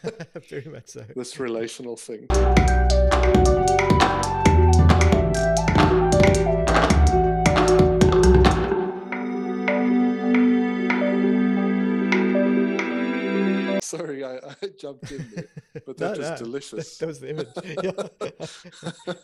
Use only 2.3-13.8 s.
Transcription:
Already playing: B1 G5
2.34 G4, closed hi-hat
2.46 G4 F#5
2.57 kick, percussion blips
2.68 G5, closed hi-hat
2.90 D5, closed hi-hat
3.12 B1 G4, clap, closed hi-hat
3.23 F#4, percussion blips
3.34 B1 F#5, kick, mid tom
3.46 D5, closed hi-hat
3.57 F#1 G4
3.68 G4, closed hi-hat
3.79 G4 B5, percussion blips
3.90 kick
4.01 G5, clap, closed hi-hat
4.23 A5, closed hi-hat
4.46 E2 G4, kick, closed hi-hat, percussion blips
4.57 F#4
4.68 F#5
4.73 closed hi-hat
4.79 D5, mid tom
4.90 G4, kick, clap
5.01 G4, closed hi-hat, percussion blips
5.12 A1 G4 E5, kick, mid tom
5.34 G5, closed hi-hat
5.37 closed hi-hat
5.39 closed hi-hat
5.43 closed hi-hat
5.57 A5, closed hi-hat
5.68 kick, percussion blips
5.75 G4, kick, clap
5.83 kick
5.90 F#4
6.01 G5
6.12 D5, kick, closed hi-hat
6.20 G4, kick, percussion blips
6.27 kick
6.35 G4, closed hi-hat
6.46 G4 E5
6.68 A1 G5, clap, closed hi-hat
6.75 clap
6.83 clap
6.90 D2 F#5, kick, closed hi-hat, mid tom, percussion blips
7.07 closed hi-hat
7.12 A1 F#4
7.24 F#4
7.46 D5, kick, closed hi-hat, percussion blips
7.57 F#4, clap
7.68 F#4, closed hi-hat
7.79 F#4, kick
8.01 F#4, kick, cross-stick, closed hi-hat
8.09 F#4, cross-stick, percussion blips
8.16 cross-stick
8.23 C2 F#3, cross-stick, closed hi-hat
8.35 cross-stick, mid tom
8.46 A1, kick, clap
8.51 closed hi-hat
8.57 cross-stick
8.64 G3 B3 G4 A4 F#5, cross-stick
8.72 cross-stick
8.90 G5
9.12 percussion blips
9.35 G4
9.46 F#4
9.68 D5, percussion blips
9.79 G4
9.90 G4
10.01 G4
10.24 G5
10.34 percussion blips
10.46 E4
10.68 G4
10.79 F#4
10.90 percussion blips
11.01 D5
11.12 G4
11.24 G4
11.35 G4
11.57 G5
12.01 G4
12.12 F#4, percussion blips
12.24 C4 B4
12.35 D5
12.46 G4
12.57 G4
12.68 G4
12.79 percussion blips
12.90 G5
13.35 G4
13.46 F#4
13.68 D5

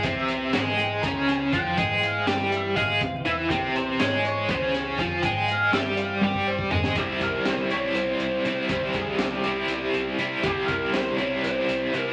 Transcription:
Already playing: E3 C5 G5
0.03 C2 C3 E3 C4 E5, kick, closed hi-hat
0.28 closed hi-hat
0.53 G#2 G#3 G#4, snare, closed hi-hat
0.77 G5, closed hi-hat
1.02 C#2 C#3 C#4 A#5, kick, closed hi-hat
1.28 G#5, snare, closed hi-hat
1.53 F2 F3 F4 G5, kick, closed hi-hat
1.77 G#2 G#3 G#4, kick, closed hi-hat
2.03 F5, closed hi-hat
2.27 G2 G3 G4 G5, snare, closed hi-hat
2.52 E5, closed hi-hat
2.75 G#2 G#3 G#4 F5, kick, snare, closed hi-hat
3.01 C2 C3, kick, closed hi-hat
3.25 E2 E3 E4 E5, closed hi-hat
3.49 C2 C3 C4 G5, kick, closed hi-hat
3.76 C5, closed hi-hat
3.99 G#2 G#3 G#4 C#5, snare, closed hi-hat
4.25 C#5, closed hi-hat
4.48 C#2 C#3 C#4 C5, kick, closed hi-hat
4.74 snare, closed hi-hat
4.98 F2 F3 F4 G#5, kick, snare, closed hi-hat
5.23 G#2 G#3 G#4 G5, kick, closed hi-hat
5.48 F5, closed hi-hat
5.72 G2 G3 G4 E5, snare, closed hi-hat
5.97 F5, closed hi-hat
6.21 G2 G3 G4 G5, high tom
6.34 kick
6.47 C5
6.59 kick
6.71 G#2 G#3 G#4, floor tom
6.84 snare
6.95 C2 C3 G3 C4 G4, kick, closed hi-hat
7.00 E4
7.20 C2 A#4, kick, snare, closed hi-hat
7.45 C2 C5, snare, closed hi-hat
7.70 C2 G3 C4 E4 C#5, closed hi-hat
7.74 C3
7.94 C2 C5, closed hi-hat
8.20 C2, closed hi-hat
8.44 C3 G3 C4 E4, snare, closed hi-hat
8.69 C2 C3 G3 C4 E4 C5, kick, closed hi-hat
8.93 C2 G#4, kick, closed hi-hat
9.17 C2 G4, snare, closed hi-hat
9.43 C2 C3 G3 C4, closed hi-hat
9.48 E4
9.67 C2, closed hi-hat
9.93 C2, closed hi-hat
10.18 C3 G3 C4 E4, closed hi-hat
10.23 C3
10.43 C2 C3 G3 C4 E4 G4, kick, closed hi-hat
10.67 C2 A#4, kick, closed hi-hat
10.93 C2 C5, snare, closed hi-hat
11.18 C2 G3 C4 E4 C#5, closed hi-hat
11.22 C3
11.43 C2 C5, closed hi-hat
11.68 C2, closed hi-hat
11.93 C3 G3 C4 E4, closed hi-hat
12.00 A#4

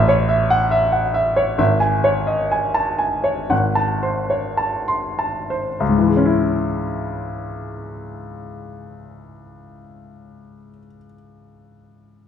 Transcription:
Already playing: A1 E5
0.08 C#5
0.29 E5
0.50 F#5
0.71 E5
0.92 F#5
1.14 E5
1.36 C#5
1.58 G#1 E5
1.80 G#5
2.04 C#5
2.27 D#5
2.52 G#5
2.74 A5
2.98 G#5
3.24 C#5
3.50 G#1 F#5
3.75 A5
4.03 C5
4.30 C#5
4.57 A5
4.88 C6
5.19 A5
5.50 C5
5.80 C#2
5.89 G#2
5.98 E3
6.08 G#3
6.17 C#4
6.26 E4

